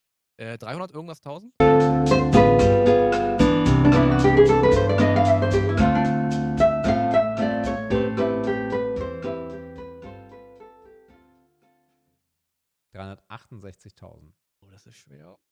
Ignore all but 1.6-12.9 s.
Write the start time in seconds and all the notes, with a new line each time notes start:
Already playing: D2 D3 C4 F4 A4
1.80 closed hi-hat, shaker
2.06 closed hi-hat, shaker
2.11 C5
2.33 A1 B3 F4 G#4, kick, closed hi-hat, shaker
2.37 B4
2.59 G1 G3, kick, cross-stick, closed hi-hat, shaker
2.86 B3 F4 G#4, closed hi-hat, shaker
3.12 cross-stick, closed hi-hat
3.39 E3 B3 D4, kick, closed hi-hat, shaker
3.66 C2 C3, kick, closed hi-hat, shaker
3.85 D4
3.92 E3 B3 D4 E4, cross-stick, closed hi-hat, shaker
4.11 F#4
4.19 closed hi-hat, shaker
4.24 G4
4.37 G#4
4.45 A4, closed hi-hat, shaker
4.63 B4
4.71 G2, kick, closed hi-hat, shaker
4.76 C5
4.89 D5
4.98 E3 B3 D4 D#5, cross-stick, closed hi-hat, shaker
5.16 F5
5.25 closed hi-hat, shaker
5.29 E5
5.42 C5
5.51 G4, kick, closed hi-hat, shaker
5.69 E4
5.77 D2 D3 A3 C4 F4, kick, cross-stick, closed hi-hat, shaker
5.82 F4
5.95 D4
6.05 closed hi-hat, shaker
6.31 closed hi-hat, shaker
6.57 E5, kick, closed hi-hat, shaker
6.84 A1 A2 A3 C4 F4, kick, cross-stick, closed hi-hat, shaker
6.88 F5
7.11 E5, closed hi-hat, shaker
7.37 A3 C4 F4, cross-stick, closed hi-hat
7.42 D5
7.64 C#5, kick, closed hi-hat, shaker
7.90 A1 A3 C4 G4 B4, kick, closed hi-hat
7.95 C5
8.17 C4 E4 G4 B4, cross-stick, closed hi-hat
8.43 G4, closed hi-hat
8.70 B4, closed hi-hat
8.96 E2 E3, kick, closed hi-hat
9.01 C5
9.22 C4 E4 G4 B4, cross-stick, closed hi-hat
9.50 G4, closed hi-hat
9.76 B4, kick, closed hi-hat
10.02 G1 G3 C4 F4 A4, kick, cross-stick, closed hi-hat
10.06 C5
10.29 B4, closed hi-hat
10.55 closed hi-hat
10.60 A4
10.82 G4, kick, closed hi-hat
11.08 D2 D3 C4 F4 A4, kick, cross-stick, closed hi-hat
11.13 F4
11.35 closed hi-hat
11.61 C4 F4 A4, cross-stick, closed hi-hat
11.88 snare
12.06 floor tom